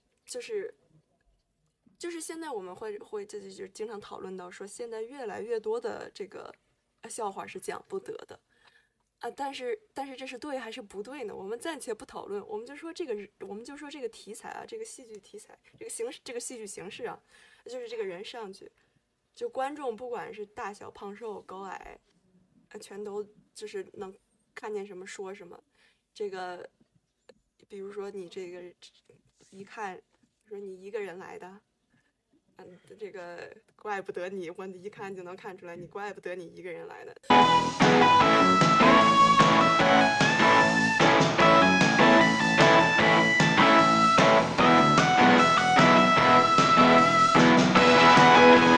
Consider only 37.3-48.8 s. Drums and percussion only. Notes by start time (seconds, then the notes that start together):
37.42 open hi-hat
37.62 open hi-hat
37.82 snare, open hi-hat
38.02 open hi-hat
38.21 kick, open hi-hat
38.41 open hi-hat
38.61 snare, open hi-hat
38.81 open hi-hat
39.01 open hi-hat
39.20 open hi-hat
39.40 snare, open hi-hat
39.61 open hi-hat
39.80 kick, open hi-hat
40.00 open hi-hat
40.20 snare, open hi-hat
40.40 open hi-hat
40.61 open hi-hat
40.80 open hi-hat
41.00 snare
41.20 snare
41.40 kick, open hi-hat
41.61 open hi-hat
41.81 snare, open hi-hat
42.01 open hi-hat
42.21 open hi-hat
42.41 open hi-hat
42.60 snare, open hi-hat
42.80 open hi-hat
43.00 kick, open hi-hat
43.20 open hi-hat
43.40 snare, open hi-hat
43.60 open hi-hat
43.79 open hi-hat
43.99 open hi-hat
44.18 snare, open hi-hat
44.38 open hi-hat
44.58 kick, open hi-hat
44.78 open hi-hat
44.97 snare, open hi-hat
45.18 open hi-hat
45.38 open hi-hat
45.58 open hi-hat
45.79 snare, open hi-hat
45.99 open hi-hat
46.18 kick, open hi-hat
46.38 open hi-hat
46.58 snare, open hi-hat
46.78 open hi-hat
46.98 open hi-hat
47.19 open hi-hat
47.38 snare
47.57 snare
47.77 kick, crash
48.07 snare
48.17 snare, open hi-hat
48.57 kick, open hi-hat